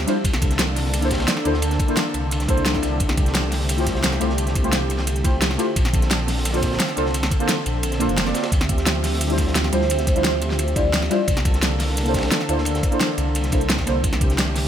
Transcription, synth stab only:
0.06 G3 D4 E4 F4 C5
1.00 A#3 D4 E4 A4
1.05 C5
1.44 A#3 D4 E4 A4 C5
1.87 A#3 D4 E4 A4 C5
2.47 A#3 D4 E4 A4 C5
2.73 A#3 D4 E4 A4 D5
3.75 A3 E4 F4 G4
3.80 C5
4.20 A3 E4 F4 G4 C5
4.63 A3 E4 F4 G4 C5
5.23 A3 E4 F4 G4 C5
5.57 A3 E4 F4 G4 C5
6.51 A#3 D4 F4 A4
6.56 C5
6.96 A#3 D4 F4 A4 C5
7.39 A#3 D4 F4 A4 C5
7.99 A#3 D4 F4 A4 C5
8.25 A#3 D4 F4 A4 D5
9.27 G3 D4 E4 F4
9.32 C5
9.71 G3 D4 E4 F4 C5
10.15 G3 D4 E4 F4 C5
10.75 G3 D4 E4 F4 C5
11.09 G3 D4 E4 F4 C5
12.03 A#3 D4 E4 A4
12.08 C5
12.48 A#3 D4 E4 A4 C5
12.91 A#3 D4 E4 A4 C5
13.51 A#3 D4 E4 A4 C5
13.85 A#3 D4 E4 A4 C5

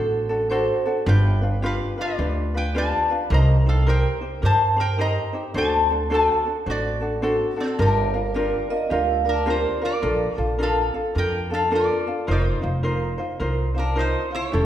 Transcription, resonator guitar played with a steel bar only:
Already playing: F#4 C5
1.09 B4 G5
1.66 B4 F5
2.01 F4 D5
2.57 B4 G5
2.78 D5 A5
3.34 D#5 A#5
3.69 A4 F5
3.89 A#4 G5
4.45 C5 A5
4.80 A#4 G5
5.01 D#5 A#5
5.57 C5 A5
6.14 A4 F#5
6.70 F#4 D5
7.60 C4 A4
7.81 D4 A#4
9.08 A4
9.29 D4 A#4
9.50 F4 C5
9.85 F4 D5
10.38 C5
10.63 A4 F5
11.18 A#4 G5
11.54 A4 F5
11.75 F4 D5
12.31 D#4 C#5
12.49 C5
13.78 D4 A#4
13.99 D#4 C5
14.35 E4 C#5

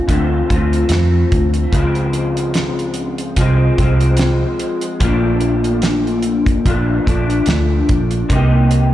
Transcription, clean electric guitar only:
Already playing: C4 F4
0.08 D3 A3 C4 F4
0.49 A3 C4 F4
1.72 C#3 F3
1.77 G#3 C4
3.38 F3 G#3 C4
3.79 F3 G#3 C4
5.00 A#2 F3 A3
5.06 D4
6.66 A#2 F3 A3 D4
7.06 F3 A3 D4
8.29 C3 A#3
8.33 D#4 G4

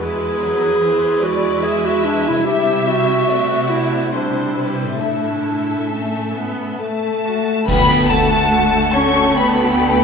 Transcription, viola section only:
0.02 G#3 E4
0.44 F#3
0.82 E3 E4
1.23 G#3
2.45 G3 E4
3.29 A3 F#4
4.14 G3 E4
4.57 G3
5.00 A3 E4
5.91 A3
6.35 B3
6.81 A3
7.25 F#4
7.69 D3 A3

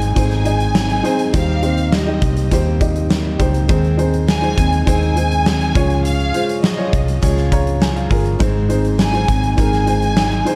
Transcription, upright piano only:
Already playing: G#2 D#4 G#4 C5 D#5
0.15 D#4 G#4 C5
0.45 D#4 G#4 D#5
1.03 D#4 G#4 C5
1.33 D#3 D#4 G4 C5
1.62 D#4 G4 C5
2.06 D#4 G4 D#5
2.51 D#4 G4 C5
2.80 D#4 G4 D#5
3.39 D#4 G4 C5
3.68 D#3 D#4 G#4 C5
3.97 D#4 G#4 C5
4.42 D#4 G#4 C5
4.86 D#4 G#4 C5
5.15 D#4 G#4 C5
5.75 C#3 F4 G#4 C#5
6.33 F4 G#4 C5
6.77 F4 G#4 C#5
7.22 F4 G#4 C#5
7.51 F4 G#4 C#5 A#5
7.81 G#5
7.96 F5
8.10 F4 G#4 A#4
8.39 G#2 D#4 G#4 C5
8.69 D#4 G#4 C5
9.13 D#4 G#4 C5
9.57 D#4 G#4 A#4
9.86 D#4 G#4 C5
10.45 D#4 G#4 C5

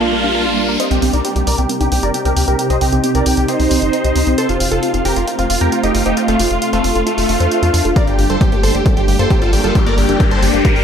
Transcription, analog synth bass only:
Already playing: A#1
0.91 C2
1.02 C2
1.13 C2
1.36 C2
1.47 C2
1.58 C2
1.81 C2
1.92 C2
2.03 G1
2.25 C2
2.36 D2
2.48 C2
2.70 C2
2.81 C2
2.92 C2
3.15 C2
3.26 C2
3.37 C2
3.60 C2
3.71 C2
3.82 G1
4.04 C2
4.16 D2
4.27 C2
4.49 F1
4.60 F1
4.72 F1
4.94 F1
5.05 F1
5.16 F1
5.39 F1
5.50 F1
5.61 F2
5.83 F1
5.95 G1
6.06 F1
6.28 F1
6.39 F1
6.51 F1
6.73 F1
6.84 F1
6.95 F1
7.18 F1
7.29 F1
7.40 F2
7.62 F2
7.74 F2
7.85 F1
8.07 G1
8.18 G1
8.30 G1
8.52 G1
8.63 G1
8.74 G1
8.97 G1
9.08 G1
9.19 G2
9.42 G1
9.53 A1
9.64 G1
9.86 G1
9.98 G1
10.09 G1
10.31 G1
10.42 G1
10.54 G1
10.76 G1

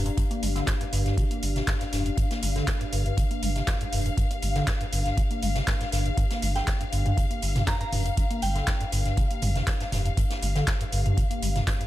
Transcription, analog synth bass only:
Already playing: F1
0.43 G1
0.93 G1
1.43 G1
1.93 F1
2.43 G1
2.93 G1
3.42 G1
3.92 F1
4.42 G1
4.92 G1
5.42 G1
5.93 G1
6.43 G1
6.93 G1
7.43 G1
7.93 F1
8.43 G1
8.93 G1
9.43 G1
9.92 F1
10.42 G1
10.92 G1
11.42 G1

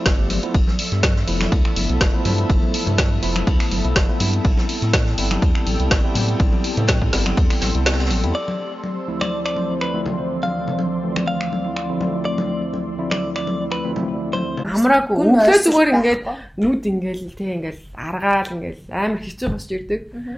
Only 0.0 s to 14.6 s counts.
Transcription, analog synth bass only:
0.06 G1
0.54 G1
0.92 G2
1.28 F1
1.52 D2
1.76 G1
1.89 B1
2.01 G1
2.25 G2
2.50 G1
2.87 G2
3.23 F1
3.47 D2
3.71 G1
3.85 B1
3.96 G1
4.20 G2
4.45 A1
4.82 A2
5.18 G1
5.42 E2
5.67 A1
5.80 C2
5.91 A1
6.15 A2
6.40 A1
6.77 A2
7.13 G1
7.37 E2
7.62 A1
7.75 C2
8.11 A1
8.24 E2

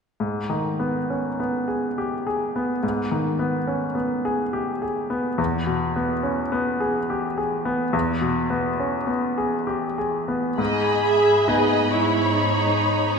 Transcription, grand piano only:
0.20 G#2
0.50 D#3
0.79 B3
1.10 C#4
1.40 B3
1.68 G#4
1.98 G4
2.27 G#4
2.56 B3
2.83 G#2
3.12 D#3
3.39 B3
3.67 C#4
3.95 B3
4.25 G#4
4.53 G4
4.82 G#4
5.10 B3
5.38 E2
5.67 B2
5.96 B3
6.23 C#4
6.52 B3
6.80 G#4
7.10 G4
7.38 G#4
7.65 B3
7.93 E2
8.21 B2
8.50 B3
8.80 C#4
9.07 B3
9.38 G#4
9.67 G4
9.98 G#4
10.28 B3
10.58 G#2
11.48 B3 D#4 G#4

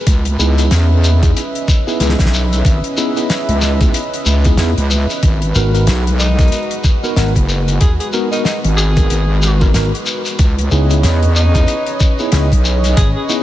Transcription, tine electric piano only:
0.39 B3 D#4 E4 G#4
0.58 B3 D#4 E4 G#4
1.23 B3 D#4 E4 G#4
1.87 B3 D#4 E4 G#4
2.01 B3 D#4 E4 G#4
2.97 B3 D#4 E4 G#4
3.17 B3 D#4 E4 G#4
3.81 B3 D#4 E4 G#4
4.46 B3 D#4 E4 G#4
4.59 B3 D#4 E4 G#4
5.55 B3 D#4 F#4 A#4
5.74 B3 D#4 F#4 A#4
6.39 B3 D#4 F#4 A#4
7.03 B3 D#4 F#4 A#4
7.17 B3 D#4 F#4 A#4
8.13 B3 D#4 F#4 A#4
8.33 B3 D#4 F#4 A#4
8.97 B3 D#4 F#4 A#4
9.62 B3 D#4 F#4 A#4
9.75 B3 D#4 F#4 A#4
10.71 B3 D#4 E4 G#4
10.90 B3 D#4 E4 G#4
11.55 B3 D#4 E4 G#4
12.20 B3 D#4 E4 G#4
12.33 B3 D#4 E4 G#4
13.29 B3 D#4 E4 G#4

